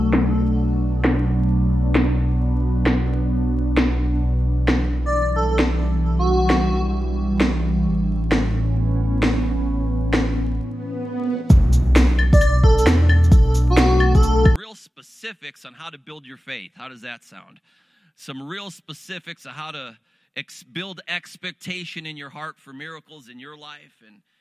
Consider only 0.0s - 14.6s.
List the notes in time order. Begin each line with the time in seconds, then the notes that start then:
Already playing: B1 B2 F#3 A3 D4
0.13 snare
0.72 B3
1.04 snare
1.95 snare
2.86 snare
3.77 snare
4.23 B1 E3
4.68 snare
4.90 G3
5.06 D5
5.36 A4
5.51 A4
5.59 snare
6.19 F#4
6.50 snare
7.41 snare
7.86 A1 A2
8.08 C#4
8.26 B3
8.32 snare
9.23 snare
10.13 snare
10.59 swell
11.50 B1 B2, kick, impact, shaker
11.64 F#3
11.70 D4, shaker
11.96 snare, shaker
12.19 claves
12.33 D5, kick, shaker
12.41 A3, claves, shaker
12.64 A4, kick
12.78 A4, shaker
12.86 E2, snare, shaker
13.09 claves
13.24 shaker
13.32 B1, kick, shaker
13.55 shaker
13.70 F#4
13.77 snare, shaker
14.00 claves
14.15 A4, kick, shaker
14.23 shaker
14.45 F#1, kick, claves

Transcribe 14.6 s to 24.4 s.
real specifics on how to build your faith. How does that sound? Some real specifics of how to ex- build expectation in your heart for miracles in your life and,